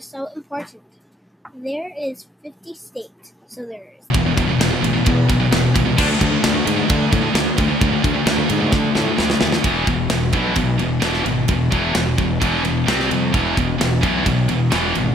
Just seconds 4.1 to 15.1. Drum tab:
CC |----------------|x---------------|----------------|----------------|
RD |x-x-x-x-x-x-x-x-|--x-x-x-x-x-x-x-|x-x-x-x---------|x-x-x-x-x-x-x-x-|
SD |----o-------o---|----o-------o---|----o---o-o-oooo|----o-------oo--|
BD |o-o-----o-o---o-|o-o-----o-o---o-|o-o-----o-------|o-o---o-o-------|

CC |----------------|----------------|
RD |x-x-x-x-x-x-x-x-|x-x-x-x-x-x-x-x-|
SD |----o-------oo--|----o-------o---|
BD |o-o---o-o-------|o-o---o-o-------|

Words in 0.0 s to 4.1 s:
so important. There is 50 states, so there is